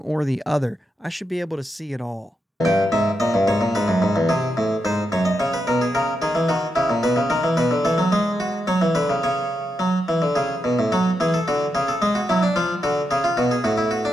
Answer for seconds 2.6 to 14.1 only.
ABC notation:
X:1
M:3/4
L:1/16
Q:1/4=110
K:G#phr
V:1 name="Harpsichord"
=g2 e2 d2 c2 B4 | G4 ^B2 c d c =B ^A G | ^A2 G2 F2 E2 B2 A2 | [K:C#phr] B2 A2 G2 F2 c2 B2 |
c8 G4 | F2 G A F2 G A G F E D | ^E2 F2 G E F G F =E F D |]
V:2 name="Harpsichord" clef=bass
=G,,2 ^G,,2 ^A,, =G,, ^G,, A,, G,, F,, G,, E,, | ^B,,2 A,,2 G,,2 F,,2 C,2 =B,,2 | C,2 D, E, D,2 C, ^A,, B,, C, D, E, | [K:C#phr] B,, D, E, F, G,4 F, E, D, C, |
C,4 F,2 E, D, C,2 B,, A,, | F,2 E,2 D,2 C,2 G,2 F,2 | ^E,2 D,2 C,2 B,,2 A,,4 |]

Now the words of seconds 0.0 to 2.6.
or the other. I should be able to see it all.